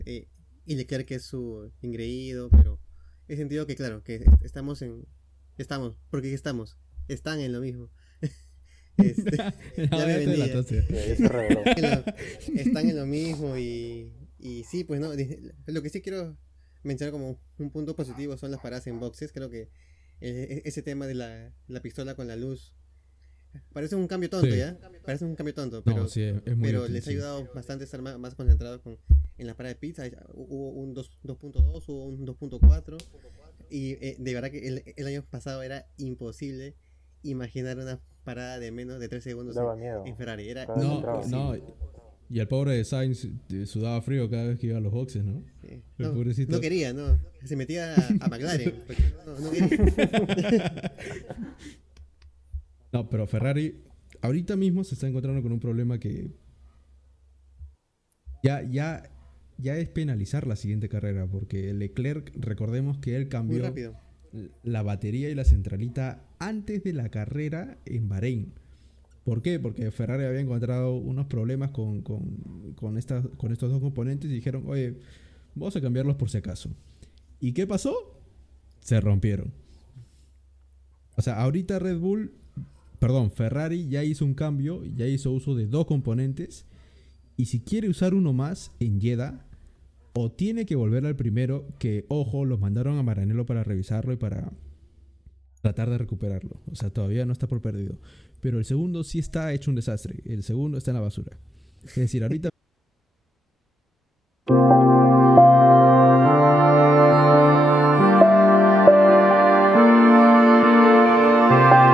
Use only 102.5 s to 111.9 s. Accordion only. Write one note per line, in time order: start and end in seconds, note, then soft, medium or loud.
104.49 106.22 A#3 medium
104.49 106.22 C4 medium
104.49 111.94 F4 medium
104.49 106.22 G4 medium
104.49 106.23 C5 medium
106.24 107.98 C4 medium
106.24 111.46 D4 medium
106.24 107.98 A4 medium
106.24 111.46 D5 medium
107.99 111.46 A#3 medium
107.99 109.73 G4 medium
109.75 111.48 A4 medium
111.50 111.94 A#3 medium
111.50 111.94 C4 medium
111.50 111.94 G4 medium
111.50 111.94 C5 medium